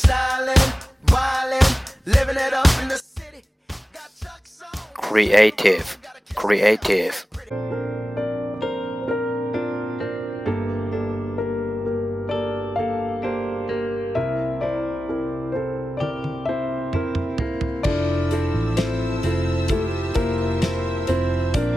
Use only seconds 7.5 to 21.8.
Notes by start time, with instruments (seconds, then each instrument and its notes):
Already playing: grand piano A#1 A#2 C4 D4 A4 A#4 C5, clean electric guitar A#2 D4
7.71 grand piano C4 D4 A#4
8.17 grand piano C4 D4 A#4 D5
8.54 grand piano D5
8.62 grand piano C4 D4 A#4 C5, clean electric guitar A#4
9.01 grand piano C5
9.08 grand piano C4 D4 A#4
9.54 grand piano C4 D4 F4, clean electric guitar D4
10.00 grand piano C4 D4 A#4, clean electric guitar C4
10.46 grand piano G1 G2 A#3 G4 A4, clean electric guitar G2
10.92 grand piano A#3 G4 A4, clean electric guitar D4
11.38 grand piano A#3 G4 A#4
11.86 grand piano A#3 G4 A#4
12.29 grand piano A#3 G4 A#4 D5, clean electric guitar A4
12.76 grand piano A#3 G4 A4 F5
13.23 grand piano A#3 G4 C5, clean electric guitar D4
13.69 clean electric guitar A#3, grand piano A#3 G4 A#4
14.15 grand piano C2 C3 C4 E4 A#4 E5, clean electric guitar C3
14.61 grand piano C4 E4 C5 D5, clean electric guitar E4
15.09 grand piano C4 E4 A#4
15.52 grand piano C4 E4 A4 C5
15.97 clean electric guitar G4, grand piano D5, high tom
16.02 grand piano C4 E4 A#4
16.24 high tom
16.45 grand piano C4 E4 C5 E5
16.93 grand piano C4 E4 A#4, clean electric guitar E4, mid tom
17.15 mid tom
17.38 clean electric guitar A#3, grand piano C4 E4 A#4, floor tom
17.61 floor tom
17.83 fingered electric bass F1, clean electric guitar F3, grand piano D4 E4 F4 A4 D5, string section C5 E5 E6, kick, crash
17.87 string section A5
18.31 clean electric guitar C4 E4, grand piano E4 F4 A4, closed hi-hat
18.54 fingered electric bass A1
18.77 grand piano C4 E4 F4 A4 C5, clean electric guitar E4, snare, closed hi-hat
19.23 fingered electric bass F1, clean electric guitar C4, grand piano E4 F4 A4, closed hi-hat
19.68 grand piano A3 E4 F4 G4 A4, kick, closed hi-hat
20.14 fingered electric bass F1, grand piano A#3 E4 F4 A#4 C5, clean electric guitar E4, kick, closed hi-hat
20.62 clean electric guitar C4 E4, grand piano E4 F4 C5, snare, closed hi-hat
21.07 fingered electric bass F1, clean electric guitar C4, grand piano C4 E4 F4 C5, closed hi-hat
21.54 fingered electric bass A#1, clean electric guitar A#2, grand piano A#2 C4 D4 A#4 D5, string section C5 A#5 D6, kick, closed hi-hat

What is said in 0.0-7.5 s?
Stylin', wildin', living it up in the city. Creative, creative